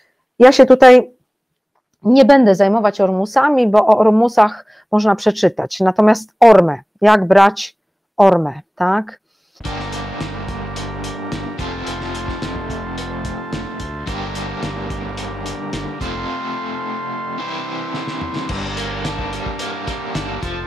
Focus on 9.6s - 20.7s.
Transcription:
<<
  \new Staff \with { instrumentName = "Transistor combo organ" } { \time 4/4 \key g \dorian \tempo 4 = 109 << { bes''2.~ bes''8 a''8~ | a''1 | bes''2.~ bes''8 c'''8~ | c'''1 |
bes''2.~ bes''8 a''8 | } \\ { <g' bes' d''>2.~ <g' bes' d''>8 <f' a' c''>8~ | <f' a' c''>1 | <g' bes' d''>2.~ <g' bes' d''>8 <a' c'' f''>8~ | <a' c'' f''>2 <g' c'' e''>2 |
<g' bes' d''>2.~ <g' bes' d''>8 <f' a' c''>8 | } >> }
  \new Staff \with { instrumentName = "Overdriven electric guitar" } { \clef bass \time 4/4 \key g \dorian <g, d g bes d' g'>2.~ <g, d g bes d' g'>8 <f, c f a c' f'>8~ | <f, c f a c' f'>2.~ <f, c f a c' f'>8 r8 | <g, d g bes d' g'>2.~ <g, d g bes d' g'>8 <f, c f a c' f'>8~ | <f, c f a c' f'>2 <c e g c' e'>2 |
g,8 bes8 d'8 g8 bes8 g8 d'8 f8 | }
  \new Staff \with { instrumentName = "Fingered electric bass" } { \clef bass \time 4/4 \key g \dorian g,,4 g,,2 g,,16 r16 f,,8 | f,,4 f,,2 f,,16 r16 d,8 | g,,4 g,,2 g,,16 r16 f,,8 | r1 |
g,,2 r4 g,,8 f,,8 | }
  \new DrumStaff \with { instrumentName = "Drums" } \drummode { \time 4/4 <hh bd>16 sn16 hh8 <hh sn>8 <hh bd>8 hh8 hh8 <hh sn>8 <hh bd>8 | hh16 sn16 hh16 <bd sn>16 <hh sn>16 bd16 <hh bd>8 hh8 <hh bd>8 <hh sn>8 <hh bd>8 | <hh bd>8 hh8 <hh sn>8 <hh bd>8 hh8 hh8 <hh sn>8 <hh bd>8 | r4 r4 r4 sn16 sn16 toml16 sn16 |
<cymc bd>8 hh8 <hh sn>16 bd16 hh16 bd16 hh8 <hh bd>8 <hh sn>8 <hh bd>8 | }
>>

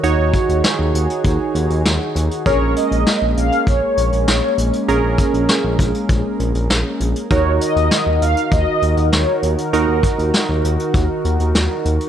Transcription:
<<
  \new Staff \with { instrumentName = "Analog polysynth" } { \time 4/4 \key ees \dorian \tempo 4 = 99 r1 | des''8 ees''4 f''8 des''4 des''8. r16 | r1 | des''8 ees''4 f''8 ees''4 des''8. r16 |
r1 | }
  \new Staff \with { instrumentName = "Synth keys" } { \time 4/4 \key ees \dorian <ees' ges' des''>1 | <des' aes' bes'>1 | <des' aes' bes'>1 | <ees' ges' bes'>1 |
<ees' ges' bes'>1 | }
  \new Staff \with { instrumentName = "Analog synth pad" } { \time 4/4 \key ees \dorian <ees ees' ges' aes'>1 | <aes bes des'>1~ | <aes bes des'>1 | <ees ees' ges' bes'>1~ |
<ees ees' ges' bes'>1 | }
  \new Staff \with { instrumentName = "Analog synth bass" } { \clef bass \time 4/4 \key ees \dorian ees,16 ees,16 r16 ees,16 r16 ees,16 ees,16 r16 ees,16 r16 ees,16 ees,16 ees,16 r16 ees,16 r16 | bes,,16 bes,,16 r16 bes,,16 r16 bes,,16 bes,,16 r16 bes,,16 r16 bes,,16 bes,,16 bes,,16 r16 bes,,16 r16 | bes,,16 bes,,16 r16 bes,,16 r16 bes,,16 bes,,16 r16 bes,,16 r16 bes,,16 bes,,16 bes,,16 r16 bes,,16 r16 | ees,16 ees,16 r16 ees,16 r16 ees,16 ees,16 r16 ees,16 r16 ees,16 ees,16 r8 ees,16 r16 |
ees,16 ees,16 r16 ees,16 r16 ees,16 ees,16 r16 ees,16 r16 ees,16 ees,16 ees,16 r16 ees,16 r16 | }
  \new DrumStaff \with { instrumentName = "Drums" } \drummode { \time 4/4 hh8 <hh bd>16 hh16 <hh sn>8 hh16 hh16 <hh bd>8 hh16 hh16 <hh sn>8 hh16 hh16 | <hh bd>8 hh16 hh16 <hh sn>8 hh16 hh16 <hh bd>8 hh16 hh16 <hh sn>8 hh16 hh16 | hh8 <hh bd>16 hh16 <hh sn>8 <hh bd>16 hh16 <hh bd>8 hh16 hh16 <hh sn>8 hh16 hh16 | <hh bd>8 hh16 hh16 <hh sn>8 hh16 hh16 <hh bd>8 hh16 hh16 <hh sn>8 hh16 hh16 |
hh8 <hh bd>16 hh16 <hh sn>8 hh16 hh16 <hh bd>8 hh16 hh16 <hh sn>8 hh16 hh16 | }
>>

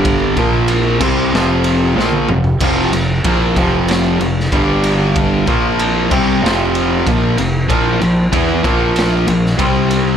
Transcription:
<<
  \new Staff \with { instrumentName = "Distorted electric guitar" } { \clef bass \time 4/4 \key f \major \tempo 4 = 94 <g, d g>8 <bes, f bes>4 <c g c'>8 <f, c f>4 <bes, f bes>8 <f, c>8 | <f, c f>8 <f, c>8 <bes, f bes>8 <f, c f>4 <f, c>8 <g, d g>4~ | <g, d g>8 <bes, f bes>4 <c g c'>8 <f, c f>4 <bes, f bes>8 <f, c>8 | <bes, f bes>8 <bes, f>8 <e b e'>8 <bes, f bes>4 <bes, f>8 <c g c'>4 | }
  \new Staff \with { instrumentName = "Picked electric bass" } { \clef bass \time 4/4 \key f \major g,,8 bes,,4 c,8 f,,4 bes,,8 f,,8 | f,,8 f,,8 bes,,8 f,,4 f,,8 g,,4~ | g,,8 bes,,4 c,8 f,,4 bes,,8 f,,8 | bes,,8 bes,,8 e,8 bes,,4 bes,,8 c,4 | }
  \new DrumStaff \with { instrumentName = "Drums" } \drummode { \time 4/4 <bd cymr>8 <bd cymr>8 cymr8 <cymc bd>8 sn8 cymr8 sn16 tommh16 toml16 tomfh16 | <cymc bd cymr>8 cymr8 <bd cymr>8 <bd cymr>8 <cymr sn>8 cymr16 sn16 <bd cymr>8 cymr8 | <bd cymr>8 <bd cymr>8 cymr8 <cymc bd>8 sn8 cymr8 <bd cymr>8 cymr8 | <bd cymr>8 cymr8 <bd cymr>8 <bd cymr>8 <cymr sn>8 cymr16 sn16 <bd cymr>8 cymr8 | }
>>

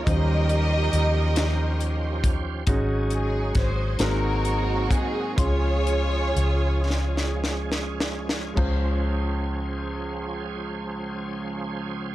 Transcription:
<<
  \new Staff \with { instrumentName = "String section" } { \time 6/8 \key des \major \tempo 4. = 42 << { ees''2~ ees''8 r8 | r8 aes'8 c''8 bes'4 aes'8 | des''2 r4 | r2. | } \\ { <g' bes'>2~ <g' bes'>8 r8 | r4. <ees' ges'>4. | <f' aes'>2 r4 | r2. | } >> }
  \new Staff \with { instrumentName = "Grand piano" } { \time 6/8 \key des \major <ges g des' f' c''>2. | <aes des' ees' ges'>4. <aes c' ges' bes'>4. | <aes des' f' c'''>2. | <aes des' f' c''>2. | }
  \new Staff \with { instrumentName = "Grand piano" } { \clef bass \time 6/8 \key des \major ees4. r4. | aes,4. aes,4. | des4. r4. | des,2. | }
  \new Staff \with { instrumentName = "Tonewheel organ" } { \time 6/8 \key des \major << { g'2. | aes'4. aes'4.~ | aes'2. | <f des' aes' c''>2. | } \\ { <des' c''>2. | <des' ees'>4. <bes c'>4. | <aes des'>2. | r2. | } >> }
  \new Staff \with { instrumentName = "Tonewheel organ" } { \clef bass \time 6/8 \key des \major f2. | ges2. | f2. | r2. | }
  \new Staff \with { instrumentName = "Fingered electric bass" } { \clef bass \time 6/8 \key des \major ees,4 ees,2 | aes,,4 aes,,8 aes,,4 r8 | des,4 des,2 | des,2. | }
  \new DrumStaff \with { instrumentName = "Drums" } \drummode { \time 6/8 <hh bd>8 hh8 hh8 <hh sn>8 hh8 <hh bd>8 | <hh bd>8 hh8 <hh bd sn>8 <hh sn>8 hh8 <hh bd>8 | <hh bd>8 hh8 hh8 sn16 sn16 sn16 sn16 sn16 sn16 | <cymc bd>4. r4. | }
>>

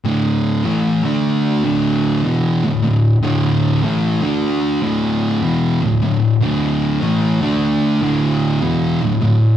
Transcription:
<<
  \new Staff \with { instrumentName = "Distorted electric guitar" } { \clef bass \time 4/4 \key c \mixolydian \tempo 4 = 75 <d, a, d>8. <a, e a>8 <d a d'>8. <d, a, d>8. <e, b, e>8 <d, a,>16 <d, a,>8 | <d, a, d>8. <a, e a>8 <d a d'>8. <d, a, d>8. <e, b, e>8 <d, a,>16 <d, a,>8 | <d, a, d>8. <a, e a>8 <d a d'>8. <d, a, d>8. <e, b, e>8 <d, a,>16 <d, a,>8 | }
  \new Staff \with { instrumentName = "Distorted electric guitar" } { \clef bass \time 4/4 \key c \mixolydian <d, a, d>8. <a, e a>8 <d a d'>8. <d, a, d>8. <e, b, e>8 <d, a,>16 <d, a,>8 | <d, a, d>8. <a, e a>8 <d a d'>8. <d, a, d>8. <e, b, e>8 <d, a,>16 <d, a,>8 | <d, a, d>8. <a, e a>8 <d a d'>8. <d, a, d>8. <e, b, e>8 <d, a,>16 <d, a,>8 | }
>>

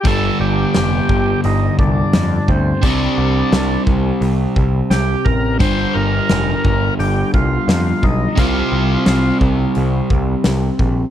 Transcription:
<<
  \new Staff \with { instrumentName = "Tonewheel organ" } { \time 4/4 \key g \minor \tempo 4 = 87 a'8 g'4. ees'8 d'4 c'8 | d'4. r4. g'8 bes'8 | c''8 bes'4. g'8 f'4 ees'8 | f'4. r2 r8 | }
  \new Staff \with { instrumentName = "Overdriven electric guitar" } { \clef bass \time 4/4 \key g \minor <g, d g>1 | <c g c'>1 | <g, d g>1 | <c g c'>1 | }
  \new Staff \with { instrumentName = "Picked electric bass" } { \clef bass \time 4/4 \key g \minor g,,8 g,,8 f,,8 g,,8 g,,8 c,8 f,8 d,8 | c,8 c,8 c,8 c,8 c,8 c,8 c,8 a,,8 | g,,8 g,,8 f,,8 g,,8 g,,8 c,8 f,8 b,,8 | c,8 c,8 c,8 c,8 c,8 c,8 c,8 bes,,8 | }
  \new DrumStaff \with { instrumentName = "Drums" } \drummode { \time 4/4 <hho bd>4 <hho sn>8 bd8 hho8 bd8 <hho sn>8 bd8 | <hho bd>4 <hho sn>8 bd8 hho8 bd8 <hho sn>8 bd8 | <hho bd>4 <hho sn>8 bd8 hho8 bd8 <hho sn>8 bd8 | <hho bd>4 <hho sn>8 bd8 hho8 bd8 <hho sn>8 bd8 | }
>>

